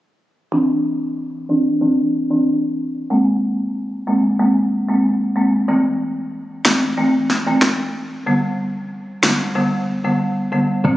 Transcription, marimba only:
0.52 E3 C4 D4
1.49 E3 C4 D4
1.81 E3 C4 D4
2.31 E3 C4 D4
3.10 G#3 A#3 C4
4.07 G#3 A#3 C4
4.39 G#3 A#3 C4
4.89 G#3 A#3 C4
5.36 G#3 A#3 C4
5.68 E3 A3 C4
6.65 E3 A3 C4
6.97 E3 A3 C4
7.47 E3 A3 C4
8.26 D3 G3 B3
9.23 D3 G3 B3
9.55 D3 G3 B3
10.04 D3 G3 B3
10.52 D3 G3 B3
10.84 D3 E3 C4

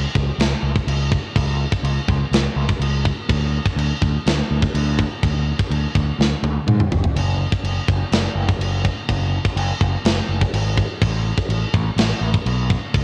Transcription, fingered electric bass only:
0.15 C#2
0.38 C#2
0.63 C#2
0.87 C#2
1.36 C#2
1.83 C#2
2.08 C#2
2.31 C#2
2.56 C#2
2.79 C#2
3.29 D2
3.76 D2
4.01 D2
4.26 D2
4.51 D2
4.74 D2
5.23 D2
5.70 D2
5.95 D2
6.19 D2
6.43 D2
6.67 G#2
6.91 F#1
7.16 F#1
7.63 F#1
7.88 F#1
8.12 F#1
8.35 F#1
8.59 F#1
9.09 F#1
9.56 F#1
9.81 F#1
10.05 F#1
10.29 F#1
10.53 G#1
11.01 A1
11.49 A1
11.74 A1
11.96 A1
12.21 A1
12.46 B1
12.94 C#2

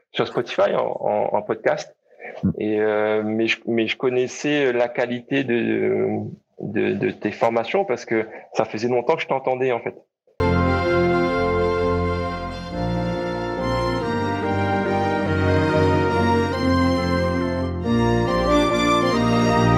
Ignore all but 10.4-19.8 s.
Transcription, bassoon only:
Already playing: F3
12.72 F3
13.58 C4
14.02 A#3
14.43 G3
14.85 G3
15.27 D#3
16.11 A#3
16.53 C4
17.84 A#3
18.27 C4
18.48 D4
18.70 D4
19.03 C4
19.12 A#3

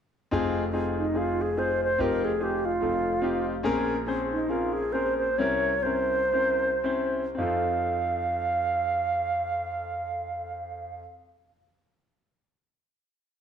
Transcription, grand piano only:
0.31 F1 F2 C4 D#4 F4 G#4
0.73 C4 D#4 F4 G#4
1.14 C4 D#4 F4 G#4
1.57 C4 D#4 F4 G#4
1.98 F1 F2 C4 D#4 F4 G4
2.39 C4 D#4 F4 G#4
2.81 F1 F2 C4 D#4 F4 A4
3.21 C4 D#4 F4 G4
3.63 A#1 A#2 C4 C#4 G#4 A#4
4.06 C4 C#4 G#4 C5
4.48 C4 C#4 G#4 A#4
4.93 C4 C#4 G#4 A#4
5.38 C2 C3 C4 C#4 E4 A#4
5.84 C4 C#4 E4 A#4
6.32 C4 C#4 E4 A#4
6.84 C4 C#4 E4 C5
7.35 F2 C4 D#4
7.40 F4 A4

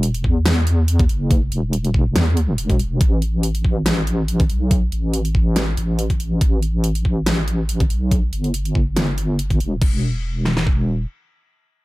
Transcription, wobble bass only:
Already playing: E1
0.24 E2
1.09 F#1
1.52 E1
2.16 E2
2.58 E1
3.01 A1
3.65 A1
4.50 B1
4.92 A1
5.77 A1
6.41 A1
7.05 A1
7.90 B1
8.33 G1
9.60 E1
9.82 E1

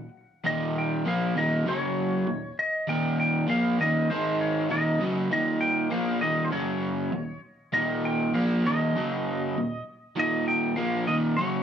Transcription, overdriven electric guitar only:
0.44 D#2 A#2 D#3
1.06 A#2 F3 A#3
1.36 D#2 A#2 D#3
1.66 F#2 C#3 F#3
2.27 D#2 A#2
2.88 D#2 A#2 D#3
3.47 A#2 F3 A#3
3.79 D#2 A#2 D#3
4.10 G#2 D#3 G#3
4.69 D#2 A#2 D#3
5.00 F#2 C#3 F#3
5.31 D#2 A#2 D#3
5.91 A#2 F3 A#3
6.21 D#2 A#2 D#3
6.51 F#2 C#3 F#3
7.13 D#2 A#2
7.73 D#2 A#2 D#3
8.34 A#2 F3 A#3
8.65 D#2 A#2 D#3
8.95 F#2 C#3 F#3
9.57 D#2 A#2
10.16 D#2 A#2 D#3
10.76 A#2 F3 A#3
11.07 D#2 A#2 D#3
11.38 F#2 C#3 F#3

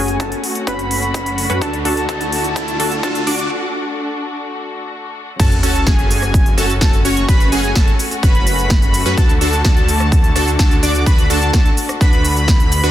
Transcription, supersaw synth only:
Already playing: C#4 F#4 G#4
0.20 C#4 F#4 A4
0.67 C#4 F#4 B4
1.50 C#4 F#4 B4
1.62 D4 F#4 A4
1.85 D4 F#4 A4
2.09 D4 F#4 A4
2.79 D4 F#4 A4
3.03 D4 F#4 A4
3.27 D4 F#4 D5
5.39 C#4 F#4 A4
5.63 C#4 F#4 A4
5.87 C#4 F#4 G#4
6.58 C#4 F#4 A4
6.81 C#4 F#4 A4
7.05 C#4 F#4 C#5
7.28 C#4 F#4 B4
7.52 C#4 F#4 G#4
7.76 C#4 F#4 A4
8.23 C#4 F#4 B4
9.06 C#4 F#4 B4
9.18 D4 F#4 A4
9.41 D4 F#4 A4
9.65 D4 F#4 A4
10.36 D4 F#4 A4
10.59 D4 F#4 A4
10.83 D4 F#4 D5
11.06 D4 F#4 B4
11.30 D4 F#4 A4
11.54 D4 F#4 A4
12.01 D4 F#4 B4
12.84 D4 F#4 B4

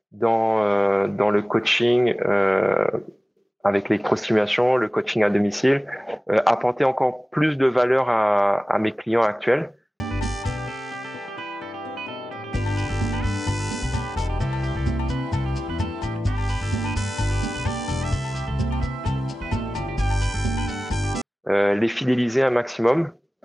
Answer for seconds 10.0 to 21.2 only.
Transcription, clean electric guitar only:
10.11 B4
10.21 G4
10.45 A4
10.58 G4
10.68 A4
10.92 G4
11.05 A4
11.28 G4
11.38 B4
11.62 A4
11.74 G4
11.97 B4
12.08 A4
12.31 G4
12.44 G4
12.54 G4
12.77 B4
12.89 A4
13.13 B4
13.23 A4
13.47 B4
13.60 A4
13.83 B4
13.93 G4
14.17 A4
14.29 G4
14.40 A4
14.63 G4
14.77 A4
15.00 G4
15.10 B4
15.34 A4
15.46 G4
15.70 B4
15.80 A4
16.03 G4
16.16 muted clean electric guitar stroke
16.27 G4
16.50 B4
16.62 A4
16.86 B4
16.96 A4
17.19 B4
17.31 G4
17.55 B4
17.65 G4
17.88 A4
18.01 G4
18.12 A4
18.35 G4
18.48 A4
18.71 G4
18.81 E5
19.05 A4
19.42 B4
19.52 A4
19.75 G4
19.88 G4
19.98 G4
20.21 B4
20.34 A4
20.58 B4
20.68 A4
20.91 muted clean electric guitar stroke
21.04 G4

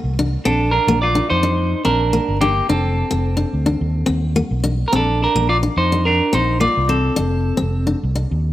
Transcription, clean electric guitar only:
0.45 D4 A4
0.71 D4 A#4
1.02 F4 D5
1.30 D#4 C5
1.85 D4 A#4
2.41 A#3 G4
2.69 C4 A4
4.88 A#4
4.96 D4 A4
5.22 D4 A#4
5.49 F4 D5
5.77 D#4 C5
6.05 D4 A#4
6.34 D#4 C5
6.60 F4 D5
6.89 C4 A4

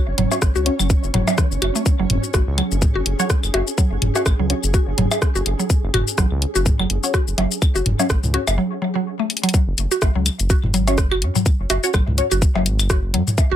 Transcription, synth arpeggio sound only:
0.18 F#3
0.56 F#4
0.79 F#3
1.14 F#3
1.27 F#3
1.38 E3
1.62 F#4
1.75 A3
2.00 F#3
2.34 F#4
2.58 F#3
2.95 F#4
3.19 F#3
3.54 F#4
3.78 F#3
4.15 F#4
4.39 F#3
4.74 F#4
4.98 F#3
5.35 F#4
5.59 F#3
5.94 F#4
6.18 F#3
6.55 F#4
6.79 F#3
7.14 F#4
7.38 F#3
7.75 F#4
7.99 F#3
8.34 F#4
8.58 F#3
8.82 F#3
8.95 F#3
9.19 A3
9.43 F#3
9.54 F#3
9.91 F#4
10.15 F#3
10.50 F#4
10.74 F#3
11.11 F#4
11.35 F#3
11.70 F#4
11.94 F#3
12.31 F#4
12.55 F#3
12.90 F#4
13.14 F#3
13.52 F#4

